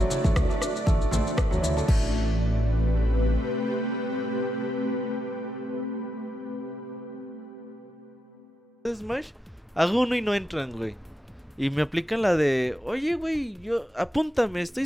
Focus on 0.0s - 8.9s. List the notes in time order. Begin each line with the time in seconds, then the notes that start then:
Already playing: A3 C4 D4 F#4 D5
0.00 F#3
0.10 E3, muted conga, high conga, shaker
0.24 A3, kick, low conga, shaker
0.36 D2, kick, cross-stick, high conga, shaker
0.49 A3, muted conga, shaker
0.61 D4, cross-stick, shaker
0.76 shaker
0.86 A1 A3, kick, muted conga, high conga, low conga, shaker
1.01 shaker
1.11 A1 C4, high conga, low conga, shaker
1.27 shaker
1.37 A1 A3, kick, cross-stick, muted conga, shaker
1.51 D2 F#3, low conga, shaker
1.63 D2 E3, high conga, shaker
1.77 A3, muted conga, shaker
1.88 A1 A3 C4 G4 B4, kick, crash